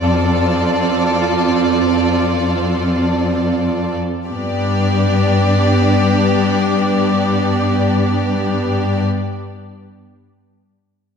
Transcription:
0.00 3.97 F2 soft
0.00 3.96 C4 soft
0.00 3.96 F4 soft
0.00 3.97 A4 soft
0.00 3.97 D5 soft
4.28 9.02 G2 soft
4.28 9.02 B3 soft
4.28 9.02 D4 soft
4.28 9.02 G4 soft
4.28 9.02 D5 soft

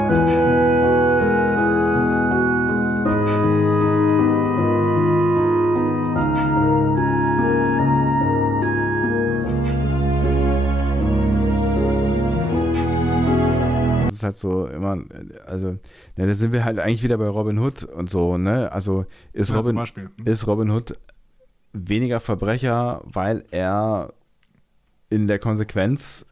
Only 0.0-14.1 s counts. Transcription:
0.00 0.12 C#2 soft
0.00 0.12 G#2 soft
0.00 0.13 C#3 medium
0.00 0.12 G#3 soft
0.00 0.45 G#3 soft
0.00 0.12 C#4 soft
0.00 0.12 F4 soft
0.00 0.21 G#4 medium
0.00 2.80 G#5 medium
0.08 1.54 E2 medium
0.08 3.08 E3 medium
0.08 1.21 B4 medium
0.08 3.01 F#5 medium
0.46 1.06 B2 soft
0.46 1.19 G#3 soft
0.83 1.43 F#4 soft
1.20 1.93 G#3 soft
1.20 1.80 G#3 soft
1.20 1.56 A#4 medium
1.56 3.01 E2 soft
1.56 3.08 E4 soft
1.56 2.29 G#4 medium
1.95 2.54 B2 soft
1.95 2.67 G#3 soft
2.31 2.90 F#4 soft
2.68 6.58 G#3 soft
2.68 3.06 G#3 soft
3.04 6.19 G#2 medium
3.04 4.52 G#2 medium
3.04 4.20 G#4 medium
3.04 6.12 D#5 medium
3.04 6.12 B5 medium
3.43 4.03 D#3 soft
3.43 4.17 B3 soft
3.81 7.71 D#4 soft
3.81 4.41 D#4 soft
4.18 4.94 B3 soft
4.18 4.80 B3 soft
4.18 4.59 G4 medium
4.56 6.12 G#2 soft
4.56 6.19 D#3 soft
4.56 5.77 F4 medium
4.95 5.59 D#3 soft
4.95 5.74 B3 soft
5.36 6.00 D#4 soft
5.36 6.97 G#4 soft
5.76 6.16 B3 soft
5.76 6.19 B3 soft
5.76 6.16 D#4 medium
6.14 7.75 C#2 soft
6.14 9.25 C#3 soft
6.14 6.99 D#4 medium
6.14 6.80 F5 medium
6.14 6.95 A#5 soft
6.56 7.22 G#2 soft
6.56 7.37 A#3 soft
6.97 9.03 C#4 medium
6.97 7.62 F4 soft
6.97 8.61 G#4 soft
6.97 7.80 G#5 soft
6.97 9.06 A#5 soft
7.38 8.04 A#3 soft
7.38 8.19 A#3 soft
7.79 9.40 C#2 soft
7.79 11.69 G#3 soft
7.79 8.64 A#5 medium
8.20 8.87 G#2 soft
8.20 9.02 A#3 soft
8.62 9.28 F4 soft
8.62 9.38 G#4 soft
8.62 9.45 G#5 soft
9.03 9.44 A#3 soft
9.03 9.48 A#3 soft
9.26 12.45 C#3 soft
9.31 12.48 C#4 soft
9.35 12.50 F4 soft
9.40 12.47 C#2 soft
9.40 9.81 A#3 soft
9.40 10.96 F4 soft
9.40 12.46 G#4 soft
9.44 10.21 C#2 soft
9.44 12.48 C#2 soft
9.44 10.19 F5 soft
9.84 10.23 G#3 soft
10.23 10.60 C#4 soft
10.23 10.96 C#4 soft
10.23 10.96 F4 soft
10.23 10.97 G#4 soft
10.23 11.00 C#5 soft
10.62 11.00 C#4 soft
11.00 11.74 G#2 soft
11.00 11.76 A#3 soft
11.00 12.52 A#4 soft
11.00 11.38 C#5 soft
11.37 12.49 F5 soft
11.76 12.14 G#3 soft
11.76 12.47 C#4 soft
11.76 12.48 F4 soft
11.76 12.48 G#4 soft
12.14 12.51 A#3 soft
12.33 14.10 E3 soft
12.38 14.10 B3 soft
12.42 14.10 F#4 soft
12.47 14.10 G#4 soft
12.47 12.88 G#5 soft
12.51 14.10 E1 soft
12.51 14.10 E2 soft
12.51 13.24 E2 soft
12.51 13.25 B3 soft
12.51 14.02 G#4 soft
12.87 13.24 F#5 soft
13.23 13.97 B3 soft
13.23 13.63 C#4 medium
13.23 13.97 F#4 soft
13.23 13.97 G#4 soft
13.23 14.10 E5 soft
13.63 14.01 B3 soft
14.01 14.10 B2 soft
14.01 14.10 A#3 medium
14.01 14.10 F#4 soft

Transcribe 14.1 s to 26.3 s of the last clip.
ist halt so immer, also, ne, da sind wir halt eigentlich wieder bei Robin Hood und so, ne? Also ist Ja, Robin, Beispiel. ist Robin Hood weniger Verbrecher, weil er in der Konsequenz